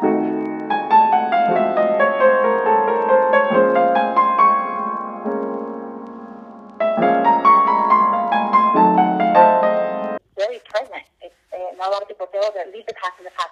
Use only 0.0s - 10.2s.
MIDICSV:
0, 0, Header, 1, 2, 480
1, 0, Start_track
1, 0, Key_signature, -5, "minor"
1, 0, Tempo, 870827
1, 14, Time_signature, 4, 2, 24, 8
1, 5610, End_track
2, 0, Start_track
2, 0, Title_t, "Upright piano"
2, 0, Program_c, 0, 0
2, 0, Control_c, 0, 64, 127
2, 9, Note_on_c, 0, 41, 60
2, 12, Note_on_c, 0, 51, 61
2, 17, Note_on_c, 0, 57, 59
2, 19, Note_on_c, 0, 66, 68
2, 21, Control_c, 0, 64, 0
2, 113, Control_c, 0, 64, 127
2, 388, Note_on_c, 0, 80, 90
2, 477, Note_off_c, 0, 80, 0
2, 499, Note_on_c, 0, 81, 99
2, 620, Note_on_c, 0, 78, 86
2, 655, Note_off_c, 0, 81, 0
2, 728, Note_on_c, 0, 77, 86
2, 795, Note_off_c, 0, 78, 0
2, 814, Note_on_c, 0, 53, 48
2, 821, Note_on_c, 0, 60, 44
2, 822, Note_off_c, 0, 66, 0
2, 830, Note_on_c, 0, 66, 56
2, 848, Note_off_c, 0, 77, 0
2, 858, Note_on_c, 0, 76, 82
2, 952, Note_off_c, 0, 76, 0
2, 975, Note_on_c, 0, 75, 86
2, 1100, Note_on_c, 0, 73, 83
2, 1132, Note_off_c, 0, 75, 0
2, 1214, Note_on_c, 0, 72, 93
2, 1275, Note_off_c, 0, 73, 0
2, 1330, Note_off_c, 0, 72, 0
2, 1344, Note_on_c, 0, 70, 79
2, 1435, Note_off_c, 0, 70, 0
2, 1465, Note_on_c, 0, 69, 82
2, 1585, Note_on_c, 0, 70, 84
2, 1618, Note_off_c, 0, 69, 0
2, 1701, Note_on_c, 0, 72, 85
2, 1758, Note_off_c, 0, 70, 0
2, 1814, Note_off_c, 0, 72, 0
2, 1835, Note_on_c, 0, 73, 88
2, 1921, Note_off_c, 0, 73, 0
2, 1929, Note_off_c, 0, 53, 0
2, 1929, Note_on_c, 0, 46, 58
2, 1932, Note_off_c, 0, 41, 0
2, 1933, Note_off_c, 0, 51, 0
2, 1936, Note_off_c, 0, 57, 0
2, 1937, Note_on_c, 0, 53, 52
2, 1938, Note_off_c, 0, 60, 0
2, 1942, Note_off_c, 0, 66, 0
2, 1942, Control_c, 0, 64, 0
2, 1947, Note_on_c, 0, 56, 53
2, 1951, Note_on_c, 0, 72, 84
2, 1958, Note_on_c, 0, 61, 65
2, 2040, Control_c, 0, 64, 127
2, 2069, Note_on_c, 0, 77, 82
2, 2100, Note_off_c, 0, 72, 0
2, 2179, Note_on_c, 0, 80, 93
2, 2240, Note_off_c, 0, 77, 0
2, 2293, Note_off_c, 0, 80, 0
2, 2296, Note_on_c, 0, 84, 88
2, 2391, Note_off_c, 0, 84, 0
2, 2417, Note_on_c, 0, 85, 96
2, 2879, Note_off_c, 0, 56, 0
2, 2887, Note_on_c, 0, 56, 44
2, 2896, Note_off_c, 0, 61, 0
2, 2897, Note_on_c, 0, 58, 43
2, 2904, Note_on_c, 0, 61, 48
2, 3353, Note_off_c, 0, 85, 0
2, 3750, Note_on_c, 0, 76, 88
2, 3834, Note_off_c, 0, 46, 0
2, 3838, Note_off_c, 0, 76, 0
2, 3842, Note_on_c, 0, 46, 65
2, 3843, Note_off_c, 0, 53, 0
2, 3850, Note_off_c, 0, 56, 0
2, 3851, Note_on_c, 0, 53, 54
2, 3855, Note_off_c, 0, 58, 0
2, 3858, Note_off_c, 0, 61, 0
2, 3861, Note_on_c, 0, 56, 56
2, 3870, Note_on_c, 0, 77, 86
2, 3871, Note_on_c, 0, 61, 70
2, 3994, Note_on_c, 0, 82, 89
2, 4019, Note_off_c, 0, 77, 0
2, 4105, Note_on_c, 0, 85, 111
2, 4162, Note_off_c, 0, 82, 0
2, 4215, Note_off_c, 0, 85, 0
2, 4229, Note_on_c, 0, 83, 87
2, 4317, Note_off_c, 0, 83, 0
2, 4356, Note_on_c, 0, 84, 95
2, 4480, Note_on_c, 0, 77, 59
2, 4502, Note_off_c, 0, 84, 0
2, 4585, Note_on_c, 0, 80, 93
2, 4645, Note_off_c, 0, 77, 0
2, 4696, Note_off_c, 0, 80, 0
2, 4703, Note_on_c, 0, 84, 97
2, 4794, Note_off_c, 0, 84, 0
2, 4807, Note_off_c, 0, 46, 0
2, 4812, Note_off_c, 0, 53, 0
2, 4815, Note_on_c, 0, 41, 58
2, 4817, Note_off_c, 0, 56, 0
2, 4819, Note_on_c, 0, 51, 54
2, 4820, Control_c, 0, 64, 0
2, 4822, Note_off_c, 0, 61, 0
2, 4823, Note_on_c, 0, 54, 49
2, 4823, Note_on_c, 0, 57, 65
2, 4829, Note_on_c, 0, 81, 80
2, 4914, Control_c, 0, 64, 127
2, 4947, Note_on_c, 0, 78, 88
2, 4979, Note_off_c, 0, 81, 0
2, 5070, Note_on_c, 0, 77, 85
2, 5118, Note_off_c, 0, 78, 0
2, 5152, Note_on_c, 0, 75, 74
2, 5152, Note_on_c, 0, 81, 101
2, 5154, Note_on_c, 0, 72, 77
2, 5178, Note_off_c, 0, 77, 0
2, 5187, Note_on_c, 0, 76, 75
2, 5276, Note_off_c, 0, 76, 0
2, 5299, Note_off_c, 0, 75, 0
2, 5307, Note_on_c, 0, 75, 94
2, 5498, Note_off_c, 0, 75, 0
2, 5610, Note_off_c, 0, 41, 0
2, 5610, Note_off_c, 0, 51, 0
2, 5610, Note_off_c, 0, 54, 0
2, 5610, Note_off_c, 0, 57, 0
2, 5610, Note_off_c, 0, 72, 0
2, 5610, Note_off_c, 0, 81, 0
2, 5610, End_track
0, 0, End_of_file